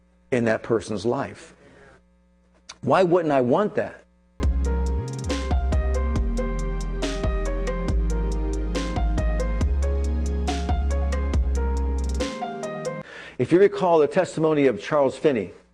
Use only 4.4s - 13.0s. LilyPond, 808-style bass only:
\new Staff \with { instrumentName = "808-style bass" } { \clef bass \time 4/4 \key c \phrygian \tempo 4 = 139 c,4~ c,16 c8~ c32 c,8~ c,32 c,8 c,4 | f,,2~ f,,8 f,,4. | aes,,2~ aes,,8 aes,,8 aes,,4 | des,2~ des,8 des,4. |
c,2 r2 | }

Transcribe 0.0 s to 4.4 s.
in that person's life. Why wouldn't I want that?